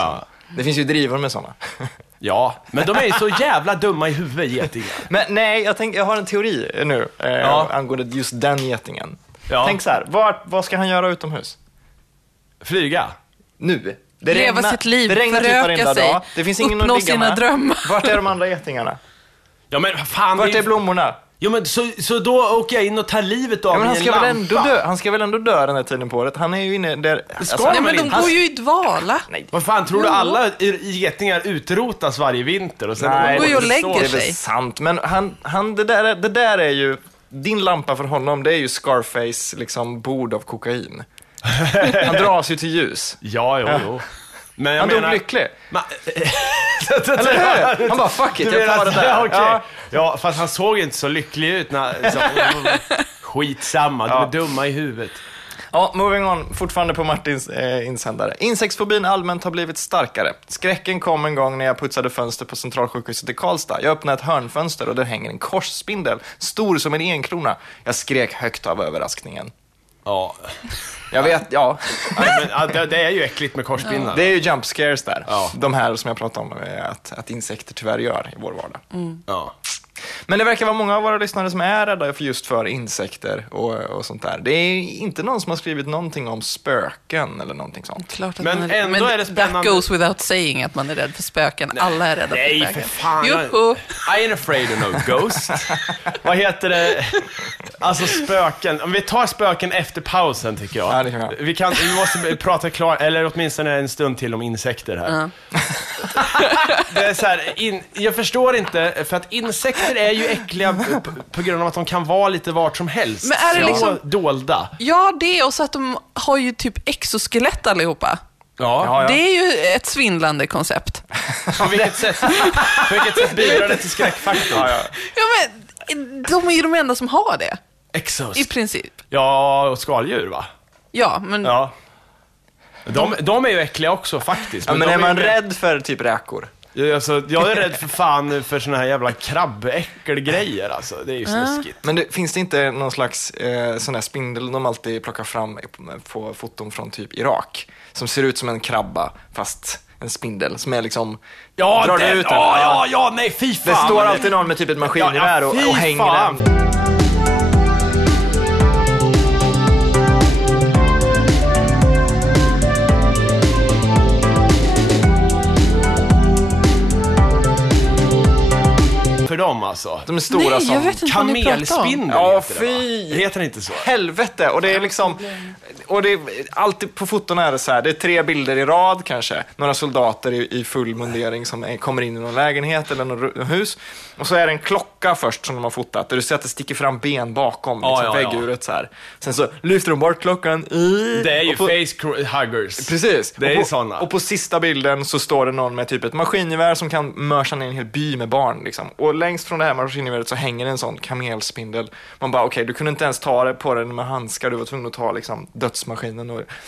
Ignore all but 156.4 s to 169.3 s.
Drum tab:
HH |xxxxxxxxxxxxxxxx|xxxxxxxxxxxxxxxx|xxxxxxxxxxxxxxxx|xxxxxxxxxxxxxxxx|
SD |----o-------o---|----o-o-----o---|----o-------o---|----o-o-----oooo|
BD |o---o---o---o---|o---o---o--oo---|o---o---o---o---|o---o---o--oo---|

HH |xxxxxxxxxxxxxxxx|xxxxxxxxxxxxxxxx|
SD |----o-------o---|----o-o-----o---|
BD |o---o---o---o---|o---o---o--oo---|